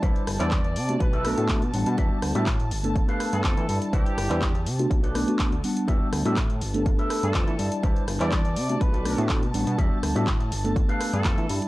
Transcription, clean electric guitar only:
X:1
M:4/4
L:1/16
Q:1/4=123
K:Em
V:1 name="Clean electric guitar"
[EBcd]2 z [EBcd] z4 z [FABe]3 z4 | [FGde]2 z [FGde] z4 z [GAB=f]3 z4 | [EBcd]2 z [EBcd] z4 z [FABd]3 z4 | [FGde]2 z [FGde] z4 z [GABe]3 z4 |
[EBcd]2 z [EBce] z4 z [FABd]3 z4 | [FGde]2 z [FGde] z4 z [GAB=f]3 z4 |]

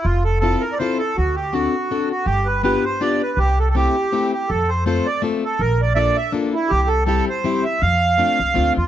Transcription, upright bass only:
X:1
M:3/4
L:1/8
Q:"Swing" 1/4=162
K:F
V:1 name="Upright bass" clef=bass
F,,,4 z2 | D,,4 z2 | G,,,4 z2 | C,,4 z2 |
F,,4 z2 | B,,,4 z2 | C,,4 z2 | F,,3 C,, D,, E,, |]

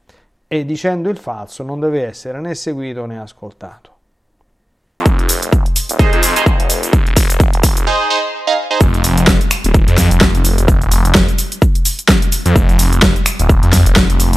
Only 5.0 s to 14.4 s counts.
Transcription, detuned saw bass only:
X:1
M:4/4
L:1/16
Q:"Swing 16ths" 1/4=128
K:Fm
V:1 name="Detuned saw bass" clef=bass
F,,,2 F,,,3 z2 E,,,2 F,,2 F,,,2 F,,,3- | F,,, E,,, F,,,3 F,,,3 z8 | F,,,2 F,,,3 z2 E,,,2 F,,2 F,,,2 F,,,3- | F,,, E,,, F,,,3 z8 z2 F,, |
F,,,2 F,,,3 z2 E,,,2 F,,2 F,,,2 F,,,3 |]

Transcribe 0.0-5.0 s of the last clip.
e dicendo il falso non deve essere né seguito né ascoltato.